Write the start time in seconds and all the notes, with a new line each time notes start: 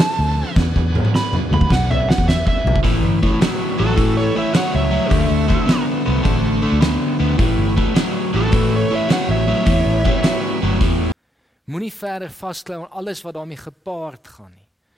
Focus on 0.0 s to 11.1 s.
Already playing: C4 E4 F#4 A4 A5
0.00 snare
0.19 D2
0.55 E2 B3 D4 F#4 G#4, kick, snare
0.76 E2, kick
0.95 high tom
1.05 high tom
1.15 B5, snare
1.33 mid tom
1.51 D2 B5, mid tom
1.61 kick
1.70 B1 F#5, kick, snare
1.90 E5, mid tom
2.09 F#5, snare
2.18 E2, kick
2.28 E5, snare
2.47 E5, kick
2.64 B1, floor tom
2.76 kick
2.83 A1 A2 E3 G3 B3 C#4 E4, kick, open hi-hat
3.03 G1
3.23 A2 E3, kick
3.41 A2 F#3, snare, open hi-hat
3.78 A1 A2 F#3 F#4 A4
3.96 A2 E3, kick, open hi-hat
4.17 A4 C#5
4.35 A2 E3 C#5 E5
4.53 A2 F#3 C#5 F#5, snare, open hi-hat
4.75 C#2 C#5 E5
4.91 A2 F#3
5.09 D2 D3 A3 A#3 C#4 F4 G4, kick, open hi-hat
5.30 D2 A3 C4 E4 F#4
5.48 D3 A3, kick
5.66 D3 B3, snare, open hi-hat
6.05 C2 D3 B3
6.23 A1 D3 A3, kick, open hi-hat
6.62 D3 A3
6.72 D2
6.81 D3 B3, snare, open hi-hat
7.19 D2 D3 B3
7.38 A1 A2 E3 G3 B3 C#4 E4, kick, open hi-hat
7.58 G1
7.76 A2 E3, kick
7.95 A2 F#3, snare, open hi-hat
8.33 A1 A2 F#3 F#4 A4
8.52 A2 E3, kick, open hi-hat
8.75 A4 C#5
8.90 A2 E3 C#5
8.95 E5
9.08 A2 F#3, snare, open hi-hat
9.12 C#5 F#5
9.29 A1 C#5 E5
9.47 A2 F#3
9.65 E2 A2 E3 G3 B3 C#4 E4, kick, open hi-hat
9.86 A1
10.05 A2 E3, kick
10.23 A2 F#3, snare, open hi-hat
10.62 G1 A2 F#3
10.81 E2 A2 E3, kick, open hi-hat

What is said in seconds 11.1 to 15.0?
Moenie verder vasklou aan alles wat daarmee gepaard gaan nie.